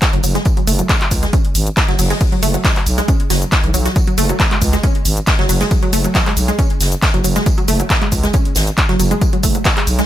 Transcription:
0.02 kick, snare, clap, closed hi-hat, tambourine, shaker
0.13 fm bass F#1, synth arpeggio sound F#3, closed hi-hat
0.23 fm bass F#1, synth arpeggio sound F#3, open hi-hat, tambourine, shaker
0.35 synth arpeggio sound G#3, snare, closed hi-hat, shaker
0.45 kick, closed hi-hat, tambourine, shaker
0.57 synth arpeggio sound F#3, closed hi-hat
0.67 fm bass F#1, synth arpeggio sound A3, open hi-hat, tambourine, shaker
0.79 synth arpeggio sound F#3, closed hi-hat, shaker
0.89 kick, snare, clap, closed hi-hat, tambourine, shaker
1.01 clap, closed hi-hat
1.11 fm bass C#2, kick, open hi-hat, tambourine, shaker
1.23 synth arpeggio sound G#3, snare, closed hi-hat, shaker
1.33 synth arpeggio sound C#4, kick, closed hi-hat, tambourine, shaker
1.45 closed hi-hat
1.55 fm bass G#1, open hi-hat, tambourine, shaker
1.67 closed hi-hat, shaker
1.77 kick, snare, clap, closed hi-hat, tambourine, shaker
1.88 fm bass F#1, synth arpeggio sound F#3, snare, closed hi-hat
1.99 fm bass F#1, synth arpeggio sound F#3, open hi-hat, shaker
2.10 synth arpeggio sound G#3, snare, closed hi-hat, shaker
2.20 kick, closed hi-hat, tambourine, shaker
2.32 synth arpeggio sound F#3, closed hi-hat
2.42 fm bass F#1, synth arpeggio sound A3, open hi-hat, tambourine, shaker
2.54 synth arpeggio sound F#3, closed hi-hat, shaker
2.65 kick, snare, clap, closed hi-hat, tambourine, shaker
2.76 clap, closed hi-hat
2.86 fm bass B1, open hi-hat, tambourine, shaker
2.98 synth arpeggio sound G#3, snare, closed hi-hat, shaker
3.08 synth arpeggio sound C#4, kick, closed hi-hat, tambourine, shaker
3.20 closed hi-hat
3.30 fm bass F#1, synth arpeggio sound F#3, snare, open hi-hat, tambourine, shaker
3.42 closed hi-hat, shaker
3.52 kick, snare, clap, closed hi-hat, tambourine, shaker
3.64 fm bass B1, synth arpeggio sound E3, closed hi-hat
3.74 fm bass B1, synth arpeggio sound F#3, open hi-hat, tambourine, shaker
3.85 synth arpeggio sound F#4, snare, closed hi-hat, shaker
3.96 kick, closed hi-hat, tambourine, shaker
4.07 synth arpeggio sound F#3, closed hi-hat
4.18 fm bass F#1, synth arpeggio sound A3, open hi-hat, tambourine, shaker
4.29 synth arpeggio sound F#3, closed hi-hat, shaker
4.40 kick, snare, clap, closed hi-hat, tambourine, shaker
4.51 synth arpeggio sound G#3, clap, closed hi-hat
4.62 fm bass C#2, kick, open hi-hat, tambourine, shaker
4.73 synth arpeggio sound G#3, snare, closed hi-hat, shaker
4.83 synth arpeggio sound C#4, kick, closed hi-hat, tambourine, shaker
4.95 closed hi-hat
5.05 fm bass G#1, open hi-hat, tambourine, shaker
5.17 closed hi-hat, shaker
5.27 kick, snare, clap, closed hi-hat, tambourine, shaker
5.39 fm bass F#1, synth arpeggio sound F#3, snare, closed hi-hat
5.49 fm bass F#1, synth arpeggio sound F#3, open hi-hat, shaker
5.60 synth arpeggio sound G#3, snare, closed hi-hat, shaker
5.71 kick, closed hi-hat, tambourine, shaker
5.83 synth arpeggio sound F#3, closed hi-hat
5.93 fm bass F#1, synth arpeggio sound A3, open hi-hat, tambourine, shaker
6.04 synth arpeggio sound F#3, closed hi-hat, shaker
6.14 kick, snare, clap, closed hi-hat, tambourine, shaker
6.26 synth arpeggio sound G#3, clap, closed hi-hat
6.37 fm bass B1, open hi-hat, tambourine, shaker
6.48 synth arpeggio sound G#3, snare, closed hi-hat, shaker
6.59 synth arpeggio sound C#4, kick, closed hi-hat, tambourine, shaker
6.70 closed hi-hat
6.80 fm bass F#1, snare, open hi-hat, tambourine, shaker
6.92 closed hi-hat, shaker
7.02 kick, snare, clap, closed hi-hat, tambourine, shaker
7.13 fm bass F#1, synth arpeggio sound F#3, closed hi-hat
7.24 fm bass F#1, synth arpeggio sound F#3, open hi-hat, tambourine, shaker
7.36 synth arpeggio sound G#3, snare, closed hi-hat, shaker
7.46 kick, closed hi-hat, tambourine, shaker
7.58 synth arpeggio sound F#3, closed hi-hat
7.68 fm bass F#1, synth arpeggio sound A3, open hi-hat, tambourine, shaker
7.80 synth arpeggio sound F#3, closed hi-hat, shaker
7.90 kick, snare, clap, closed hi-hat, tambourine, shaker
8.02 synth arpeggio sound G#3, clap, closed hi-hat
8.12 fm bass C#2, kick, open hi-hat, tambourine, shaker
8.23 synth arpeggio sound G#3, snare, closed hi-hat, shaker
8.33 synth arpeggio sound C#4, kick, closed hi-hat, tambourine, shaker
8.45 closed hi-hat
8.55 fm bass G#1, snare, open hi-hat, tambourine, shaker
8.67 closed hi-hat, shaker
8.78 kick, clap, closed hi-hat, tambourine, shaker
8.89 fm bass F#1, synth arpeggio sound F#3, snare, closed hi-hat
9.00 fm bass F#1, synth arpeggio sound F#3, open hi-hat, tambourine, shaker
9.11 synth arpeggio sound G#3, closed hi-hat, shaker
9.21 kick, closed hi-hat, tambourine, shaker
9.33 synth arpeggio sound F#3, closed hi-hat
9.43 fm bass F#1, synth arpeggio sound A3, kick, open hi-hat, tambourine, shaker
9.55 synth arpeggio sound F#3, closed hi-hat, shaker
9.64 kick, snare, clap, closed hi-hat, tambourine, shaker
9.76 synth arpeggio sound G#3, clap, closed hi-hat
9.87 fm bass B1, open hi-hat, tambourine, shaker
9.98 synth arpeggio sound G#3, snare, closed hi-hat, shaker

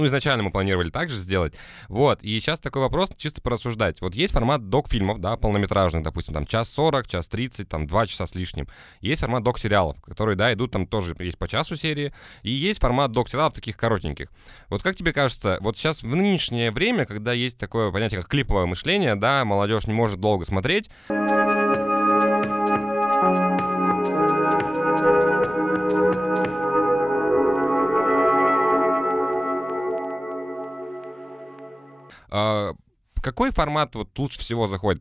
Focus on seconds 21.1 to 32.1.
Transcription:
Already playing: synth keys G#3, ambient pad C#4 G#4 C#5 G#5
21.28 shaker
21.51 shaker
21.74 kick, shaker
22.21 shaker
22.43 kick, shaker
22.67 shaker
22.76 ambient pad D#4, kick
23.13 shaker
23.22 synth keys F#3
23.36 ambient pad B4, shaker
23.59 kick, shaker
23.91 kick
24.05 shaker
24.14 synth keys D#3
24.28 shaker
24.51 shaker
24.60 kick
24.74 shaker
24.97 shaker
25.20 shaker
25.43 kick, shaker
25.76 kick
25.90 shaker
26.13 kick, shaker
26.36 shaker
26.45 synth keys C#3, ambient pad C#4, kick
26.54 ambient pad F#4
26.61 ambient pad A4
26.66 ambient pad E5

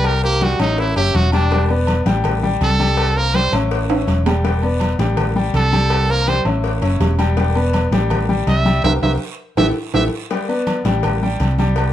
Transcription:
Already playing: fingered electric bass C2, grand piano G3 G4 G5
0.04 trumpet A#4, cowbell, high conga, low agogo, long guiro
0.23 grand piano A#3 A#4 C5, trumpet G4, high conga
0.41 grand piano G3 G4 G5, trumpet F#4, cowbell, high conga, low agogo, short guiro
0.59 fingered electric bass A1, grand piano C#4 C#5 E5, trumpet D#4, cowbell, high conga, low agogo, short guiro
0.78 trumpet E4, cowbell, long guiro
0.96 fingered electric bass F#1, grand piano C#4 C#5 E5, trumpet G4, cowbell, high conga, low agogo
1.14 fingered electric bass E1, trumpet F#4, cowbell, high conga, low agogo, short guiro
1.32 grand piano G3 G4 G5, trumpet D4, cowbell, high conga, low agogo, short guiro
1.50 grand piano G3 G4 G5, cowbell, high conga, low agogo, long guiro
1.69 grand piano B3 B4 D5, high conga, low agogo
1.87 cowbell, high conga, low agogo, short guiro
2.06 fingered electric bass A1, grand piano G3 G4 G5, cowbell, high conga, short guiro
2.24 cowbell, high conga, low conga, low agogo, long guiro
2.43 grand piano G3 G4 G5, high conga, low conga
2.61 fingered electric bass C2, trumpet A4, cowbell, high conga, low agogo, short guiro
2.79 grand piano G3 G4 G5, high conga, low agogo, short guiro
2.97 cowbell, high conga, low agogo, long guiro
3.16 grand piano A#3 A#4 C5, trumpet A#4, high conga
3.34 grand piano G3 G4 G5, trumpet C5, cowbell, high conga, low agogo, short guiro
3.52 fingered electric bass A1, grand piano C#4 C#5 E5, cowbell, high conga, low agogo, short guiro
3.71 cowbell, high conga, long guiro
3.89 grand piano C#4 C#5 E5, cowbell, high conga, high timbale, low agogo
4.07 fingered electric bass E1, cowbell, high conga, low agogo, short guiro
4.26 grand piano G3 G4 G5, cowbell, high conga, low timbale, low agogo, short guiro
4.44 grand piano G3 G4 G5, cowbell, high conga, low agogo, long guiro
4.62 grand piano B3 B4 D5, high conga, low agogo
4.80 cowbell, high conga, low agogo, short guiro
4.99 fingered electric bass A1, grand piano G3 G4 G5, cowbell, high conga, short guiro
5.17 cowbell, high conga, low conga, low agogo, long guiro
5.36 grand piano G3 G4 G5
5.53 fingered electric bass C2, trumpet A4, cowbell, high conga, low agogo, short guiro
5.72 grand piano G3 G4 G5, high conga, low agogo, short guiro
5.90 cowbell, low agogo, long guiro
6.09 grand piano A#3 A#4 C5, trumpet A#4, high conga
6.27 grand piano G3 G4 G5, trumpet C5, cowbell, high conga, low agogo, short guiro
6.45 fingered electric bass A1, grand piano C#4 C#5 E5, cowbell, high conga, low agogo, short guiro
6.64 cowbell, high conga, long guiro
6.82 fingered electric bass F#1, grand piano C#4 C#5 E5, cowbell, high conga, low agogo
7.00 fingered electric bass E1, cowbell, high conga, low timbale, low agogo, short guiro
7.19 grand piano G3 G4 G5, cowbell, high conga, low agogo, short guiro
7.37 grand piano G3 G4 G5, cowbell, low agogo, long guiro
7.55 grand piano B3 B4 D5, high conga, low agogo
7.73 cowbell, high conga, low agogo, short guiro
7.91 fingered electric bass A1, grand piano G3 G4 G5, cowbell, high conga, short guiro
8.10 cowbell, high conga, low conga, low agogo, long guiro
8.29 grand piano G3 G4 G5, high conga, low conga
8.47 fingered electric bass C2, trumpet E5, cowbell, high conga, low agogo, short guiro
8.66 grand piano G3 G4 G5, high conga, low agogo, short guiro
8.84 fingered electric bass C2, grand piano G4 A#4 C5, trumpet E5, cowbell, high conga, high timbale, long guiro
9.02 fingered electric bass C2, grand piano G4 A#4 C5, trumpet E5, cowbell, high conga, high timbale, long guiro
9.57 fingered electric bass A1, grand piano E4 G4 A4, trumpet E5, cowbell, high conga, high timbale, long guiro
9.93 fingered electric bass A1, grand piano E4 G4 A4, trumpet E5, cowbell, high conga, high timbale, long guiro
10.30 grand piano G3 G4 G5, cowbell, high conga, low agogo, long guiro
10.49 grand piano B3 B4 D5, high conga, low agogo
10.67 cowbell, high conga, low agogo, short guiro
10.85 fingered electric bass A1, grand piano G3 G4 G5, cowbell, high conga, short guiro
11.03 cowbell, high conga, low conga, low agogo, long guiro
11.22 grand piano G3 G4 G5, high conga
11.40 fingered electric bass C2, cowbell, high conga, low agogo, short guiro
11.58 grand piano G3 G4 G5, high conga, low agogo, short guiro
11.76 cowbell, low agogo, long guiro

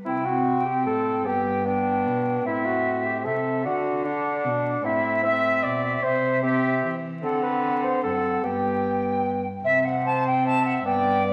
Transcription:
0.06 cello C3, bassoon C4, cornet E4, recorder G5
0.25 cornet F#4
0.65 cornet G4
0.85 cello A2, cornet A4
1.25 cello G2, bassoon B3, cornet G4, recorder G5
1.65 bassoon B3, cornet D4, recorder G5
2.06 cello B2
2.45 cello A2, bassoon C4, cornet E4, recorder E5
2.66 cornet F#4
3.05 cornet G4
3.25 cello C3, bassoon C4, cornet A4, recorder E5
3.64 cello D3, bassoon D4, cornet F#4, recorder F#5
4.04 bassoon D4, cornet D4, recorder F#5
4.45 cello B2
4.84 cello A2, bassoon C4, cornet E4, recorder E5
5.23 bassoon C4, cornet E5, recorder E5
5.63 cello B2, cornet D5
6.03 cello C3, bassoon C4, cornet C5, recorder E5
6.43 bassoon C4, cornet G4, recorder E5
6.83 cello E3
7.22 cello D3, bassoon C4, cornet A4, recorder F#5
7.43 cornet B4
7.83 cornet C5
8.03 cello F#2, bassoon C4, cornet A4, recorder F#5
8.43 cello G2, bassoon B3, cornet G4, recorder G5
9.64 cello C3, bassoon C4, recorder E5
9.84 recorder F#5
10.05 cornet C5, recorder A5
10.26 recorder G5
10.45 cornet E5, recorder A5
10.65 recorder F#5
10.84 cello G2, bassoon B3, cornet D5, recorder G5
11.24 bassoon B3, recorder D5

